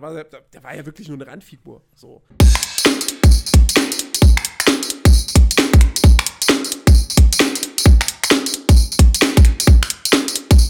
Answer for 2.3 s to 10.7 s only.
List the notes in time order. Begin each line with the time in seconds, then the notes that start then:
2.40 kick, crash, tambourine
2.55 finger snap, tambourine
2.63 open hi-hat
2.78 closed hi-hat, tambourine
2.86 snare
3.01 closed hi-hat, tambourine
3.08 open hi-hat
3.23 kick, closed hi-hat, tambourine
3.31 tambourine
3.46 tambourine
3.54 kick, open hi-hat
3.69 closed hi-hat, tambourine
3.77 snare, tambourine
3.92 closed hi-hat, tambourine
3.99 open hi-hat
4.14 closed hi-hat, tambourine
4.22 kick, tambourine
4.37 finger snap, tambourine
4.45 open hi-hat
4.60 finger snap, closed hi-hat, tambourine
4.67 snare, tambourine
4.83 closed hi-hat, tambourine
4.90 open hi-hat
5.05 kick, closed hi-hat, tambourine
5.13 tambourine
5.28 tambourine
5.36 kick, open hi-hat
5.51 closed hi-hat, tambourine
5.58 snare, tambourine
5.73 kick, closed hi-hat, tambourine
5.81 finger snap, open hi-hat
5.96 closed hi-hat, tambourine
6.04 kick, tambourine
6.19 finger snap, tambourine
6.26 open hi-hat
6.42 closed hi-hat, tambourine
6.49 snare
6.64 closed hi-hat, tambourine
6.72 open hi-hat
6.87 kick, closed hi-hat, tambourine
6.95 tambourine
7.10 tambourine
7.17 kick, open hi-hat
7.33 closed hi-hat, tambourine
7.40 snare
7.55 closed hi-hat, tambourine
7.63 open hi-hat
7.78 closed hi-hat, tambourine
7.86 kick
8.01 finger snap, tambourine
8.08 open hi-hat
8.24 finger snap, closed hi-hat, tambourine
8.31 snare
8.46 closed hi-hat, tambourine
8.54 open hi-hat
8.69 kick, closed hi-hat, tambourine
8.77 tambourine
8.92 tambourine
8.99 kick, open hi-hat
9.14 closed hi-hat, tambourine
9.22 snare
9.37 kick, closed hi-hat, tambourine
9.45 finger snap, open hi-hat
9.60 closed hi-hat, tambourine
9.67 kick
9.83 finger snap, tambourine
9.90 open hi-hat
10.05 closed hi-hat, tambourine
10.13 snare, tambourine
10.28 closed hi-hat, tambourine
10.36 open hi-hat
10.51 kick, closed hi-hat, tambourine
10.58 tambourine